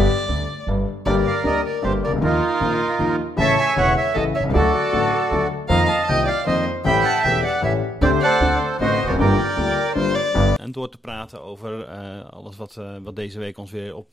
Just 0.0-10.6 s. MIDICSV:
0, 0, Header, 1, 5, 480
1, 0, Start_track
1, 0, Key_signature, -2, "minor"
1, 0, Tempo, 386847
1, 1312, Time_signature, 3, 2, 24, 8
1, 13108, End_track
2, 0, Start_track
2, 0, Title_t, "Bandoneon"
2, 0, Program_c, 0, 23
2, 1329, Note_on_c, 0, 79, 58
2, 1342, Note_on_c, 0, 70, 53
2, 1342, Note_on_c, 0, 74, 54
2, 1434, Note_off_c, 0, 79, 0
2, 1573, Note_on_c, 0, 77, 58
2, 1788, Note_off_c, 0, 77, 0
2, 1815, Note_on_c, 0, 75, 67
2, 2000, Note_off_c, 0, 70, 0
2, 2000, Note_off_c, 0, 74, 0
2, 2029, Note_off_c, 0, 75, 0
2, 2058, Note_on_c, 0, 74, 52
2, 2286, Note_on_c, 0, 72, 64
2, 2293, Note_off_c, 0, 74, 0
2, 2392, Note_off_c, 0, 72, 0
2, 2530, Note_on_c, 0, 74, 64
2, 2635, Note_off_c, 0, 74, 0
2, 2778, Note_on_c, 0, 70, 69
2, 2789, Note_on_c, 0, 65, 48
2, 2792, Note_on_c, 0, 63, 46
2, 3917, Note_off_c, 0, 70, 0
2, 3923, Note_off_c, 0, 65, 0
2, 3924, Note_off_c, 0, 63, 0
2, 4209, Note_on_c, 0, 81, 79
2, 4226, Note_on_c, 0, 76, 57
2, 4228, Note_on_c, 0, 73, 56
2, 4449, Note_off_c, 0, 81, 0
2, 4450, Note_on_c, 0, 80, 68
2, 4689, Note_on_c, 0, 78, 70
2, 4690, Note_off_c, 0, 80, 0
2, 4882, Note_off_c, 0, 73, 0
2, 4882, Note_off_c, 0, 76, 0
2, 4906, Note_off_c, 0, 78, 0
2, 4928, Note_on_c, 0, 76, 72
2, 5159, Note_on_c, 0, 75, 70
2, 5169, Note_off_c, 0, 76, 0
2, 5266, Note_off_c, 0, 75, 0
2, 5395, Note_on_c, 0, 76, 65
2, 5502, Note_off_c, 0, 76, 0
2, 5625, Note_on_c, 0, 74, 66
2, 5657, Note_on_c, 0, 69, 59
2, 5663, Note_on_c, 0, 66, 52
2, 6782, Note_off_c, 0, 74, 0
2, 6798, Note_off_c, 0, 69, 0
2, 6801, Note_off_c, 0, 66, 0
2, 7058, Note_on_c, 0, 82, 76
2, 7082, Note_on_c, 0, 75, 58
2, 7290, Note_off_c, 0, 82, 0
2, 7297, Note_on_c, 0, 81, 72
2, 7553, Note_on_c, 0, 79, 75
2, 7555, Note_off_c, 0, 81, 0
2, 7751, Note_off_c, 0, 75, 0
2, 7786, Note_on_c, 0, 77, 73
2, 7803, Note_off_c, 0, 79, 0
2, 8014, Note_off_c, 0, 77, 0
2, 8025, Note_on_c, 0, 75, 70
2, 8253, Note_off_c, 0, 75, 0
2, 8512, Note_on_c, 0, 83, 85
2, 8531, Note_on_c, 0, 76, 66
2, 8536, Note_on_c, 0, 79, 63
2, 8737, Note_off_c, 0, 83, 0
2, 8749, Note_on_c, 0, 81, 78
2, 8962, Note_off_c, 0, 79, 0
2, 8975, Note_off_c, 0, 81, 0
2, 8981, Note_on_c, 0, 79, 82
2, 9192, Note_off_c, 0, 76, 0
2, 9227, Note_on_c, 0, 78, 65
2, 9234, Note_off_c, 0, 79, 0
2, 9453, Note_off_c, 0, 78, 0
2, 9486, Note_on_c, 0, 76, 70
2, 9591, Note_off_c, 0, 76, 0
2, 9956, Note_on_c, 0, 79, 74
2, 9981, Note_on_c, 0, 72, 60
2, 10063, Note_off_c, 0, 79, 0
2, 10208, Note_on_c, 0, 78, 70
2, 10212, Note_off_c, 0, 72, 0
2, 10226, Note_on_c, 0, 69, 60
2, 10231, Note_on_c, 0, 72, 55
2, 10646, Note_off_c, 0, 78, 0
2, 10879, Note_off_c, 0, 69, 0
2, 10881, Note_off_c, 0, 72, 0
2, 10928, Note_on_c, 0, 75, 70
2, 10941, Note_on_c, 0, 72, 54
2, 10948, Note_on_c, 0, 66, 50
2, 11254, Note_off_c, 0, 75, 0
2, 11266, Note_on_c, 0, 74, 63
2, 11321, Note_off_c, 0, 74, 0
2, 11372, Note_off_c, 0, 72, 0
2, 11376, Note_off_c, 0, 66, 0
2, 11410, Note_on_c, 0, 79, 74
2, 11420, Note_on_c, 0, 70, 55
2, 11426, Note_on_c, 0, 74, 55
2, 12310, Note_off_c, 0, 79, 0
2, 12315, Note_off_c, 0, 70, 0
2, 12318, Note_off_c, 0, 74, 0
2, 13108, End_track
3, 0, Start_track
3, 0, Title_t, "Violin"
3, 0, Program_c, 1, 40
3, 0, Note_on_c, 1, 74, 75
3, 784, Note_off_c, 1, 74, 0
3, 1310, Note_on_c, 1, 74, 63
3, 1419, Note_off_c, 1, 74, 0
3, 1560, Note_on_c, 1, 74, 47
3, 1781, Note_off_c, 1, 74, 0
3, 1793, Note_on_c, 1, 70, 48
3, 2017, Note_off_c, 1, 70, 0
3, 2040, Note_on_c, 1, 70, 54
3, 2261, Note_off_c, 1, 70, 0
3, 2282, Note_on_c, 1, 67, 57
3, 2389, Note_off_c, 1, 67, 0
3, 2543, Note_on_c, 1, 70, 57
3, 2645, Note_off_c, 1, 70, 0
3, 2772, Note_on_c, 1, 65, 54
3, 3915, Note_off_c, 1, 65, 0
3, 4197, Note_on_c, 1, 76, 70
3, 4420, Note_off_c, 1, 76, 0
3, 4426, Note_on_c, 1, 76, 60
3, 4654, Note_off_c, 1, 76, 0
3, 4680, Note_on_c, 1, 73, 53
3, 4901, Note_off_c, 1, 73, 0
3, 4925, Note_on_c, 1, 73, 62
3, 5132, Note_off_c, 1, 73, 0
3, 5140, Note_on_c, 1, 69, 59
3, 5251, Note_off_c, 1, 69, 0
3, 5395, Note_on_c, 1, 73, 59
3, 5503, Note_off_c, 1, 73, 0
3, 5609, Note_on_c, 1, 69, 65
3, 6774, Note_off_c, 1, 69, 0
3, 7052, Note_on_c, 1, 77, 70
3, 7262, Note_off_c, 1, 77, 0
3, 7269, Note_on_c, 1, 77, 58
3, 7504, Note_off_c, 1, 77, 0
3, 7511, Note_on_c, 1, 75, 66
3, 7756, Note_off_c, 1, 75, 0
3, 7761, Note_on_c, 1, 74, 66
3, 8001, Note_off_c, 1, 74, 0
3, 8021, Note_on_c, 1, 72, 65
3, 8251, Note_off_c, 1, 72, 0
3, 8497, Note_on_c, 1, 79, 66
3, 8710, Note_off_c, 1, 79, 0
3, 8718, Note_on_c, 1, 78, 63
3, 8958, Note_off_c, 1, 78, 0
3, 8979, Note_on_c, 1, 76, 58
3, 9209, Note_off_c, 1, 76, 0
3, 9228, Note_on_c, 1, 74, 64
3, 9453, Note_off_c, 1, 74, 0
3, 9468, Note_on_c, 1, 73, 63
3, 9576, Note_off_c, 1, 73, 0
3, 9946, Note_on_c, 1, 74, 64
3, 10055, Note_off_c, 1, 74, 0
3, 10181, Note_on_c, 1, 74, 68
3, 10631, Note_off_c, 1, 74, 0
3, 10913, Note_on_c, 1, 72, 69
3, 11246, Note_off_c, 1, 72, 0
3, 11282, Note_on_c, 1, 70, 53
3, 11333, Note_off_c, 1, 70, 0
3, 11412, Note_on_c, 1, 74, 60
3, 12311, Note_off_c, 1, 74, 0
3, 12349, Note_on_c, 1, 72, 77
3, 12592, Note_on_c, 1, 74, 75
3, 12611, Note_off_c, 1, 72, 0
3, 13108, Note_off_c, 1, 74, 0
3, 13108, End_track
4, 0, Start_track
4, 0, Title_t, "Grand piano"
4, 0, Program_c, 2, 0
4, 357, Note_on_c, 2, 50, 40
4, 363, Note_on_c, 2, 38, 40
4, 555, Note_off_c, 2, 50, 0
4, 558, Note_off_c, 2, 38, 0
4, 848, Note_on_c, 2, 43, 54
4, 849, Note_on_c, 2, 31, 52
4, 1041, Note_off_c, 2, 43, 0
4, 1042, Note_off_c, 2, 31, 0
4, 1314, Note_on_c, 2, 55, 53
4, 1317, Note_on_c, 2, 31, 64
4, 1317, Note_on_c, 2, 50, 57
4, 1319, Note_on_c, 2, 58, 44
4, 1319, Note_on_c, 2, 67, 57
4, 1321, Note_on_c, 2, 43, 66
4, 1515, Note_off_c, 2, 55, 0
4, 1517, Note_off_c, 2, 31, 0
4, 1517, Note_off_c, 2, 50, 0
4, 1518, Note_off_c, 2, 58, 0
4, 1518, Note_off_c, 2, 67, 0
4, 1519, Note_off_c, 2, 43, 0
4, 1779, Note_on_c, 2, 38, 40
4, 1787, Note_on_c, 2, 50, 40
4, 1788, Note_on_c, 2, 55, 30
4, 1788, Note_on_c, 2, 58, 30
4, 1790, Note_on_c, 2, 67, 36
4, 1988, Note_off_c, 2, 38, 0
4, 1993, Note_off_c, 2, 50, 0
4, 1993, Note_off_c, 2, 55, 0
4, 1993, Note_off_c, 2, 58, 0
4, 1994, Note_off_c, 2, 67, 0
4, 2262, Note_on_c, 2, 31, 46
4, 2263, Note_on_c, 2, 55, 37
4, 2264, Note_on_c, 2, 43, 50
4, 2264, Note_on_c, 2, 50, 43
4, 2270, Note_on_c, 2, 67, 43
4, 2273, Note_on_c, 2, 58, 37
4, 2470, Note_off_c, 2, 31, 0
4, 2471, Note_off_c, 2, 50, 0
4, 2471, Note_off_c, 2, 55, 0
4, 2472, Note_off_c, 2, 43, 0
4, 2474, Note_off_c, 2, 67, 0
4, 2476, Note_off_c, 2, 58, 0
4, 2564, Note_on_c, 2, 36, 41
4, 2626, Note_on_c, 2, 37, 52
4, 2630, Note_off_c, 2, 36, 0
4, 2679, Note_on_c, 2, 38, 52
4, 2691, Note_off_c, 2, 37, 0
4, 2745, Note_on_c, 2, 39, 60
4, 2745, Note_on_c, 2, 51, 57
4, 2746, Note_on_c, 2, 58, 46
4, 2748, Note_off_c, 2, 38, 0
4, 2748, Note_on_c, 2, 53, 45
4, 2749, Note_on_c, 2, 65, 53
4, 2952, Note_off_c, 2, 39, 0
4, 2953, Note_off_c, 2, 58, 0
4, 2954, Note_off_c, 2, 51, 0
4, 2954, Note_off_c, 2, 53, 0
4, 2954, Note_off_c, 2, 65, 0
4, 3229, Note_on_c, 2, 46, 38
4, 3232, Note_on_c, 2, 51, 36
4, 3235, Note_on_c, 2, 53, 29
4, 3236, Note_on_c, 2, 58, 32
4, 3237, Note_on_c, 2, 65, 35
4, 3239, Note_on_c, 2, 34, 42
4, 3434, Note_off_c, 2, 46, 0
4, 3436, Note_off_c, 2, 51, 0
4, 3437, Note_off_c, 2, 53, 0
4, 3438, Note_off_c, 2, 58, 0
4, 3438, Note_off_c, 2, 65, 0
4, 3439, Note_off_c, 2, 34, 0
4, 3707, Note_on_c, 2, 51, 44
4, 3708, Note_on_c, 2, 53, 35
4, 3710, Note_on_c, 2, 58, 40
4, 3714, Note_on_c, 2, 65, 42
4, 3715, Note_on_c, 2, 39, 48
4, 3914, Note_off_c, 2, 51, 0
4, 3914, Note_off_c, 2, 53, 0
4, 3915, Note_off_c, 2, 58, 0
4, 3917, Note_off_c, 2, 39, 0
4, 3917, Note_off_c, 2, 65, 0
4, 4177, Note_on_c, 2, 49, 53
4, 4178, Note_on_c, 2, 33, 56
4, 4182, Note_on_c, 2, 57, 50
4, 4183, Note_on_c, 2, 52, 50
4, 4183, Note_on_c, 2, 64, 57
4, 4186, Note_on_c, 2, 45, 65
4, 4388, Note_off_c, 2, 49, 0
4, 4389, Note_off_c, 2, 33, 0
4, 4390, Note_off_c, 2, 57, 0
4, 4391, Note_off_c, 2, 52, 0
4, 4391, Note_off_c, 2, 64, 0
4, 4392, Note_off_c, 2, 45, 0
4, 4668, Note_on_c, 2, 49, 31
4, 4671, Note_on_c, 2, 28, 42
4, 4675, Note_on_c, 2, 52, 34
4, 4675, Note_on_c, 2, 57, 31
4, 4677, Note_on_c, 2, 64, 42
4, 4678, Note_on_c, 2, 40, 46
4, 4873, Note_off_c, 2, 49, 0
4, 4875, Note_off_c, 2, 28, 0
4, 4877, Note_off_c, 2, 52, 0
4, 4877, Note_off_c, 2, 57, 0
4, 4878, Note_off_c, 2, 64, 0
4, 4879, Note_off_c, 2, 40, 0
4, 5152, Note_on_c, 2, 33, 45
4, 5152, Note_on_c, 2, 45, 45
4, 5154, Note_on_c, 2, 64, 42
4, 5156, Note_on_c, 2, 49, 41
4, 5156, Note_on_c, 2, 52, 35
4, 5158, Note_on_c, 2, 57, 40
4, 5355, Note_off_c, 2, 33, 0
4, 5355, Note_off_c, 2, 45, 0
4, 5356, Note_off_c, 2, 64, 0
4, 5357, Note_off_c, 2, 49, 0
4, 5357, Note_off_c, 2, 52, 0
4, 5358, Note_off_c, 2, 57, 0
4, 5455, Note_on_c, 2, 35, 40
4, 5507, Note_on_c, 2, 36, 52
4, 5515, Note_off_c, 2, 35, 0
4, 5571, Note_off_c, 2, 36, 0
4, 5573, Note_on_c, 2, 37, 60
4, 5629, Note_on_c, 2, 50, 61
4, 5629, Note_on_c, 2, 54, 48
4, 5631, Note_on_c, 2, 38, 64
4, 5634, Note_off_c, 2, 37, 0
4, 5635, Note_on_c, 2, 57, 52
4, 5641, Note_on_c, 2, 66, 61
4, 5834, Note_off_c, 2, 38, 0
4, 5834, Note_off_c, 2, 54, 0
4, 5836, Note_off_c, 2, 57, 0
4, 5837, Note_off_c, 2, 50, 0
4, 5839, Note_off_c, 2, 66, 0
4, 6110, Note_on_c, 2, 54, 30
4, 6110, Note_on_c, 2, 66, 37
4, 6111, Note_on_c, 2, 33, 41
4, 6112, Note_on_c, 2, 50, 34
4, 6112, Note_on_c, 2, 57, 28
4, 6115, Note_on_c, 2, 45, 39
4, 6314, Note_off_c, 2, 54, 0
4, 6314, Note_off_c, 2, 66, 0
4, 6315, Note_off_c, 2, 33, 0
4, 6315, Note_off_c, 2, 50, 0
4, 6315, Note_off_c, 2, 57, 0
4, 6317, Note_off_c, 2, 45, 0
4, 6602, Note_on_c, 2, 50, 48
4, 6604, Note_on_c, 2, 38, 48
4, 6604, Note_on_c, 2, 54, 37
4, 6605, Note_on_c, 2, 57, 34
4, 6610, Note_on_c, 2, 66, 45
4, 6802, Note_off_c, 2, 38, 0
4, 6802, Note_off_c, 2, 50, 0
4, 6802, Note_off_c, 2, 54, 0
4, 6802, Note_off_c, 2, 57, 0
4, 6805, Note_off_c, 2, 66, 0
4, 7060, Note_on_c, 2, 41, 57
4, 7061, Note_on_c, 2, 58, 44
4, 7063, Note_on_c, 2, 51, 49
4, 7063, Note_on_c, 2, 60, 47
4, 7064, Note_on_c, 2, 53, 60
4, 7068, Note_on_c, 2, 65, 52
4, 7271, Note_off_c, 2, 41, 0
4, 7271, Note_off_c, 2, 58, 0
4, 7272, Note_off_c, 2, 51, 0
4, 7272, Note_off_c, 2, 53, 0
4, 7272, Note_off_c, 2, 60, 0
4, 7275, Note_off_c, 2, 65, 0
4, 7552, Note_on_c, 2, 48, 37
4, 7554, Note_on_c, 2, 51, 36
4, 7556, Note_on_c, 2, 36, 38
4, 7557, Note_on_c, 2, 58, 30
4, 7561, Note_on_c, 2, 65, 38
4, 7566, Note_on_c, 2, 60, 33
4, 7756, Note_off_c, 2, 48, 0
4, 7758, Note_off_c, 2, 51, 0
4, 7759, Note_off_c, 2, 36, 0
4, 7759, Note_off_c, 2, 58, 0
4, 7761, Note_off_c, 2, 65, 0
4, 7764, Note_off_c, 2, 60, 0
4, 8015, Note_on_c, 2, 51, 36
4, 8020, Note_on_c, 2, 41, 49
4, 8021, Note_on_c, 2, 60, 36
4, 8023, Note_on_c, 2, 58, 38
4, 8024, Note_on_c, 2, 53, 46
4, 8024, Note_on_c, 2, 65, 44
4, 8227, Note_off_c, 2, 51, 0
4, 8230, Note_off_c, 2, 41, 0
4, 8230, Note_off_c, 2, 60, 0
4, 8231, Note_off_c, 2, 58, 0
4, 8232, Note_off_c, 2, 53, 0
4, 8232, Note_off_c, 2, 65, 0
4, 8493, Note_on_c, 2, 52, 51
4, 8494, Note_on_c, 2, 57, 48
4, 8499, Note_on_c, 2, 61, 52
4, 8499, Note_on_c, 2, 67, 62
4, 8501, Note_on_c, 2, 33, 62
4, 8505, Note_on_c, 2, 45, 60
4, 8706, Note_off_c, 2, 52, 0
4, 8706, Note_off_c, 2, 57, 0
4, 8709, Note_off_c, 2, 61, 0
4, 8709, Note_off_c, 2, 67, 0
4, 8710, Note_off_c, 2, 33, 0
4, 8712, Note_off_c, 2, 45, 0
4, 8997, Note_on_c, 2, 52, 33
4, 8998, Note_on_c, 2, 40, 44
4, 8999, Note_on_c, 2, 57, 34
4, 9004, Note_on_c, 2, 67, 37
4, 9006, Note_on_c, 2, 28, 43
4, 9006, Note_on_c, 2, 61, 33
4, 9197, Note_off_c, 2, 40, 0
4, 9197, Note_off_c, 2, 52, 0
4, 9198, Note_off_c, 2, 57, 0
4, 9200, Note_off_c, 2, 67, 0
4, 9202, Note_off_c, 2, 28, 0
4, 9202, Note_off_c, 2, 61, 0
4, 9450, Note_on_c, 2, 33, 50
4, 9454, Note_on_c, 2, 52, 41
4, 9455, Note_on_c, 2, 45, 43
4, 9455, Note_on_c, 2, 57, 37
4, 9460, Note_on_c, 2, 67, 43
4, 9461, Note_on_c, 2, 61, 36
4, 9662, Note_off_c, 2, 33, 0
4, 9664, Note_off_c, 2, 52, 0
4, 9665, Note_off_c, 2, 45, 0
4, 9665, Note_off_c, 2, 57, 0
4, 9667, Note_off_c, 2, 67, 0
4, 9668, Note_off_c, 2, 61, 0
4, 9944, Note_on_c, 2, 50, 71
4, 9948, Note_on_c, 2, 38, 64
4, 9953, Note_on_c, 2, 60, 48
4, 9954, Note_on_c, 2, 57, 54
4, 9961, Note_on_c, 2, 67, 63
4, 10151, Note_off_c, 2, 38, 0
4, 10152, Note_off_c, 2, 50, 0
4, 10154, Note_off_c, 2, 57, 0
4, 10154, Note_off_c, 2, 60, 0
4, 10158, Note_off_c, 2, 67, 0
4, 10436, Note_on_c, 2, 50, 45
4, 10436, Note_on_c, 2, 57, 33
4, 10440, Note_on_c, 2, 38, 44
4, 10441, Note_on_c, 2, 60, 33
4, 10441, Note_on_c, 2, 66, 41
4, 10635, Note_off_c, 2, 57, 0
4, 10636, Note_off_c, 2, 50, 0
4, 10637, Note_off_c, 2, 38, 0
4, 10637, Note_off_c, 2, 60, 0
4, 10637, Note_off_c, 2, 66, 0
4, 10928, Note_on_c, 2, 33, 51
4, 10929, Note_on_c, 2, 57, 36
4, 10930, Note_on_c, 2, 50, 43
4, 10931, Note_on_c, 2, 60, 42
4, 10932, Note_on_c, 2, 45, 48
4, 10933, Note_on_c, 2, 66, 46
4, 11121, Note_off_c, 2, 33, 0
4, 11121, Note_off_c, 2, 57, 0
4, 11122, Note_off_c, 2, 45, 0
4, 11122, Note_off_c, 2, 50, 0
4, 11122, Note_off_c, 2, 60, 0
4, 11123, Note_off_c, 2, 66, 0
4, 11208, Note_on_c, 2, 40, 41
4, 11269, Note_off_c, 2, 40, 0
4, 11284, Note_on_c, 2, 41, 57
4, 11337, Note_off_c, 2, 41, 0
4, 11348, Note_on_c, 2, 42, 59
4, 11398, Note_off_c, 2, 42, 0
4, 11407, Note_on_c, 2, 43, 62
4, 11409, Note_on_c, 2, 50, 55
4, 11412, Note_on_c, 2, 58, 51
4, 11413, Note_on_c, 2, 55, 51
4, 11414, Note_on_c, 2, 31, 57
4, 11416, Note_on_c, 2, 65, 54
4, 11600, Note_off_c, 2, 43, 0
4, 11600, Note_off_c, 2, 50, 0
4, 11602, Note_off_c, 2, 58, 0
4, 11603, Note_off_c, 2, 31, 0
4, 11603, Note_off_c, 2, 55, 0
4, 11604, Note_off_c, 2, 65, 0
4, 11873, Note_on_c, 2, 50, 38
4, 11875, Note_on_c, 2, 38, 43
4, 11876, Note_on_c, 2, 55, 32
4, 11876, Note_on_c, 2, 58, 33
4, 11881, Note_on_c, 2, 65, 39
4, 12073, Note_off_c, 2, 50, 0
4, 12074, Note_off_c, 2, 38, 0
4, 12074, Note_off_c, 2, 55, 0
4, 12074, Note_off_c, 2, 58, 0
4, 12077, Note_off_c, 2, 65, 0
4, 12349, Note_on_c, 2, 50, 38
4, 12350, Note_on_c, 2, 31, 51
4, 12350, Note_on_c, 2, 55, 36
4, 12351, Note_on_c, 2, 43, 45
4, 12352, Note_on_c, 2, 58, 36
4, 12357, Note_on_c, 2, 65, 43
4, 12551, Note_off_c, 2, 31, 0
4, 12551, Note_off_c, 2, 50, 0
4, 12552, Note_off_c, 2, 43, 0
4, 12552, Note_off_c, 2, 55, 0
4, 12553, Note_off_c, 2, 58, 0
4, 12555, Note_off_c, 2, 65, 0
4, 12831, Note_on_c, 2, 55, 54
4, 12836, Note_on_c, 2, 50, 58
4, 12841, Note_on_c, 2, 59, 53
4, 12841, Note_on_c, 2, 67, 57
4, 12842, Note_on_c, 2, 31, 71
4, 12842, Note_on_c, 2, 43, 68
4, 13032, Note_off_c, 2, 55, 0
4, 13035, Note_off_c, 2, 50, 0
4, 13037, Note_off_c, 2, 43, 0
4, 13037, Note_off_c, 2, 59, 0
4, 13037, Note_off_c, 2, 67, 0
4, 13038, Note_off_c, 2, 31, 0
4, 13108, End_track
5, 0, Start_track
5, 0, Title_t, "Upright bass"
5, 0, Program_c, 3, 32
5, 357, Note_on_c, 3, 38, 57
5, 555, Note_off_c, 3, 38, 0
5, 830, Note_on_c, 3, 31, 53
5, 1032, Note_off_c, 3, 31, 0
5, 1314, Note_on_c, 3, 31, 69
5, 1516, Note_off_c, 3, 31, 0
5, 1793, Note_on_c, 3, 38, 49
5, 1996, Note_off_c, 3, 38, 0
5, 2286, Note_on_c, 3, 31, 46
5, 2483, Note_off_c, 3, 31, 0
5, 2596, Note_on_c, 3, 36, 39
5, 2634, Note_off_c, 3, 36, 0
5, 2641, Note_on_c, 3, 37, 44
5, 2698, Note_off_c, 3, 37, 0
5, 2705, Note_on_c, 3, 38, 56
5, 2746, Note_off_c, 3, 38, 0
5, 2754, Note_on_c, 3, 39, 73
5, 2957, Note_off_c, 3, 39, 0
5, 3234, Note_on_c, 3, 34, 51
5, 3437, Note_off_c, 3, 34, 0
5, 3718, Note_on_c, 3, 39, 47
5, 3918, Note_off_c, 3, 39, 0
5, 4198, Note_on_c, 3, 33, 74
5, 4399, Note_off_c, 3, 33, 0
5, 4674, Note_on_c, 3, 28, 52
5, 4877, Note_off_c, 3, 28, 0
5, 5169, Note_on_c, 3, 33, 50
5, 5363, Note_off_c, 3, 33, 0
5, 5467, Note_on_c, 3, 35, 43
5, 5513, Note_off_c, 3, 35, 0
5, 5520, Note_on_c, 3, 36, 48
5, 5573, Note_off_c, 3, 36, 0
5, 5581, Note_on_c, 3, 37, 53
5, 5638, Note_off_c, 3, 37, 0
5, 5643, Note_on_c, 3, 38, 76
5, 5840, Note_off_c, 3, 38, 0
5, 6128, Note_on_c, 3, 33, 45
5, 6323, Note_off_c, 3, 33, 0
5, 6592, Note_on_c, 3, 38, 53
5, 6796, Note_off_c, 3, 38, 0
5, 7067, Note_on_c, 3, 41, 78
5, 7274, Note_off_c, 3, 41, 0
5, 7561, Note_on_c, 3, 36, 48
5, 7761, Note_off_c, 3, 36, 0
5, 8038, Note_on_c, 3, 41, 47
5, 8239, Note_off_c, 3, 41, 0
5, 8519, Note_on_c, 3, 33, 70
5, 8719, Note_off_c, 3, 33, 0
5, 8987, Note_on_c, 3, 28, 54
5, 9192, Note_off_c, 3, 28, 0
5, 9475, Note_on_c, 3, 33, 46
5, 9675, Note_off_c, 3, 33, 0
5, 9941, Note_on_c, 3, 38, 80
5, 10147, Note_off_c, 3, 38, 0
5, 10425, Note_on_c, 3, 38, 55
5, 10629, Note_off_c, 3, 38, 0
5, 10911, Note_on_c, 3, 33, 47
5, 11112, Note_off_c, 3, 33, 0
5, 11215, Note_on_c, 3, 28, 42
5, 11273, Note_off_c, 3, 28, 0
5, 11289, Note_on_c, 3, 29, 54
5, 11333, Note_off_c, 3, 29, 0
5, 11341, Note_on_c, 3, 30, 62
5, 11395, Note_off_c, 3, 30, 0
5, 11406, Note_on_c, 3, 31, 73
5, 11599, Note_off_c, 3, 31, 0
5, 11877, Note_on_c, 3, 38, 50
5, 12074, Note_off_c, 3, 38, 0
5, 12358, Note_on_c, 3, 31, 51
5, 12556, Note_off_c, 3, 31, 0
5, 12849, Note_on_c, 3, 31, 75
5, 13041, Note_off_c, 3, 31, 0
5, 13108, End_track
0, 0, End_of_file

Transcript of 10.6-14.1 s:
en door te praten over uh, alles wat, uh, wat deze week ons weer op